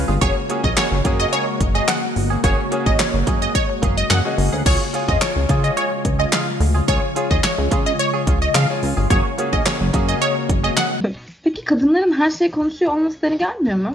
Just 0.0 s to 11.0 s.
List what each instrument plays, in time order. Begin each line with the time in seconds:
Already playing: ambient pad C#3 F3 G#3 F4
0.08 analog synth bass G1, clean electric guitar C#4 F4 G#4
0.21 analog synth bass F#1, clean electric guitar A#3 C#4 G#4, grand piano A#3 C#4 F#4 G#4 C#5, ambient pad A#3 F#4, synth pluck C#5, kick, closed hi-hat
0.36 muted clean electric guitar stroke
0.49 clean electric guitar A#3 C#4 G#4, grand piano A#3 C#4 F#4 G#4 C#5, closed hi-hat
0.64 analog synth bass A#1, clean electric guitar A#3 C#4 G#4, synth pluck D#5, kick
0.77 grand piano A#3 C#4 F#4 G#4 C#5, synth pluck C#5, muted clean electric guitar stroke, snare, clap, closed hi-hat
0.92 analog synth bass F#1, muted clean electric guitar stroke
1.04 analog synth bass F#2, clean electric guitar A#3 C#4 G#4, grand piano A#3 C#4 F#4 G#4 A#4, kick, closed hi-hat
1.19 clean electric guitar A#3 C#4 G#4, synth pluck D#5, closed hi-hat
1.32 clean electric guitar A#3 C#4 G#4, synth pluck C#5, closed hi-hat
1.47 muted clean electric guitar stroke
1.60 analog synth bass F#1, muted clean electric guitar stroke, kick, closed hi-hat
1.75 clean electric guitar A#3 C#4 G#4, synth pluck D#5
1.88 clean electric guitar A#3 C#4 G#4, synth pluck F#5, snare, clap, closed hi-hat
2.16 analog synth bass G1, muted clean electric guitar stroke, open hi-hat
2.30 clean electric guitar A#3 C#4 G#4
2.43 analog synth bass F#1, clean electric guitar A#3 C#4 G#4, grand piano A#3 C#4 F#4 G#4 C#5, synth pluck C#5, kick, closed hi-hat
2.58 muted clean electric guitar stroke
2.71 clean electric guitar A#3 C#4 G#4, grand piano A#3 C#4 F#4 G#4 C#5, closed hi-hat
2.86 analog synth bass G#1, clean electric guitar A#3 C#4 G#4, synth pluck D#5, kick
2.99 synth pluck C#5, snare, clap, closed hi-hat
3.14 analog synth bass F#1, muted clean electric guitar stroke
3.27 analog synth bass F#2, clean electric guitar A#3 C#4 G#4, kick, closed hi-hat
3.41 clean electric guitar A#3 C#4 G#4, synth pluck D#5, closed hi-hat
3.55 synth pluck C#5, muted clean electric guitar stroke, kick, closed hi-hat
3.69 muted clean electric guitar stroke
3.82 analog synth bass F#1, clean electric guitar A#3 C#4 G#4, kick, closed hi-hat
3.97 synth pluck D#5, muted clean electric guitar stroke, closed hi-hat
4.10 analog synth bass F#2, clean electric guitar A#3 C#4 G#4, synth pluck F#5, snare, clap, closed hi-hat
4.25 grand piano A#3 C#4 F#4 G#4 D#5, muted clean electric guitar stroke
4.38 analog synth bass F#1, muted clean electric guitar stroke, open hi-hat
4.52 analog synth bass D2, clean electric guitar A#3 C#4 G#4
4.65 analog synth bass C#2, ambient pad C#3 F3 G#3 F4, clean electric guitar C#4 F4 G#4, grand piano F4 G#4 C#5, synth pluck C#5, kick, closed hi-hat, crash
4.80 muted clean electric guitar stroke
4.93 clean electric guitar C#4 F4 G#4, grand piano F4 G#4 C#5, closed hi-hat
5.08 analog synth bass F2, clean electric guitar C#4 F4 G#4, synth pluck D#5, kick
5.21 grand piano F4 G#4 C#5, synth pluck C#5, snare, clap, closed hi-hat
5.36 analog synth bass C#2, muted clean electric guitar stroke
5.49 analog synth bass C#3, clean electric guitar C#4 F4 G#4, grand piano F4 G#4 C#5, kick, closed hi-hat
5.63 clean electric guitar C#4 F4 G#4, synth pluck D#5, closed hi-hat
5.77 clean electric guitar C#4 F4 G#4, synth pluck C#5, closed hi-hat
5.91 muted clean electric guitar stroke
6.04 analog synth bass C#2, muted clean electric guitar stroke, kick, closed hi-hat
6.19 clean electric guitar C#4 F4 G#4, synth pluck D#5
6.32 clean electric guitar C#4 F4 G#4, synth pluck F5, snare, clap, closed hi-hat
6.47 muted clean electric guitar stroke
6.60 analog synth bass D2, muted clean electric guitar stroke, open hi-hat
6.75 clean electric guitar C#4 F4 G#4
6.88 analog synth bass C#2, clean electric guitar C#4 F4 G#4, grand piano F4 G#4 C#5, synth pluck C#5, kick, closed hi-hat
7.03 muted clean electric guitar stroke
7.15 clean electric guitar C#4 F4 G#4, grand piano F4 G#4 C#5, closed hi-hat
7.30 analog synth bass D#2, clean electric guitar C#4 F4 G#4, synth pluck D#5, kick
7.44 synth pluck C#5, snare, clap, closed hi-hat
7.58 analog synth bass C#2, muted clean electric guitar stroke
7.71 analog synth bass C#3, clean electric guitar C#4 F4 G#4, kick, closed hi-hat
7.86 clean electric guitar C#4 F4 G#4, synth pluck D#5, closed hi-hat
7.99 synth pluck C#5, muted clean electric guitar stroke, closed hi-hat
8.14 clean electric guitar C#4 F4 G#4
8.27 analog synth bass C#2, clean electric guitar C#4 F4 G#4, kick, closed hi-hat
8.42 synth pluck D#5
8.54 analog synth bass C#3, clean electric guitar C#4 F4 G#4, synth pluck F5, snare, clap, closed hi-hat
8.69 grand piano F4 G#4 C#5
8.82 analog synth bass C#2, muted clean electric guitar stroke, open hi-hat
8.97 analog synth bass G1, clean electric guitar C#4 F4 G#4
9.10 analog synth bass F#1, clean electric guitar A#3 C#4 G#4, grand piano A#3 C#4 F#4 G#4 C#5, ambient pad A#3 F#4, synth pluck C#5, kick, closed hi-hat
9.38 clean electric guitar A#3 C#4 G#4, grand piano A#3 C#4 F#4 G#4 C#5, closed hi-hat
9.52 analog synth bass A#1, clean electric guitar A#3 C#4 G#4, synth pluck D#5, kick
9.66 grand piano A#3 C#4 F#4 G#4 C#5, synth pluck C#5, snare, clap, closed hi-hat
9.80 analog synth bass F#1, muted clean electric guitar stroke
9.93 analog synth bass F#2, clean electric guitar A#3 C#4 G#4, grand piano A#3 C#4 F#4 G#4 C#5, kick, closed hi-hat
10.08 clean electric guitar A#3 C#4 G#4, synth pluck D#5, closed hi-hat
10.21 clean electric guitar A#3 C#4 G#4, synth pluck C#5, closed hi-hat
10.36 muted clean electric guitar stroke
10.49 analog synth bass F#1, muted clean electric guitar stroke, kick, closed hi-hat
10.64 clean electric guitar A#3 C#4 G#4, synth pluck D#5
10.77 clean electric guitar A#3 C#4 G#4, synth pluck F#5, snare, clap, closed hi-hat
10.92 muted clean electric guitar stroke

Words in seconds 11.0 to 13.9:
Peki kadınların her şeyi konuşuyor olması seni gelmiyor mu?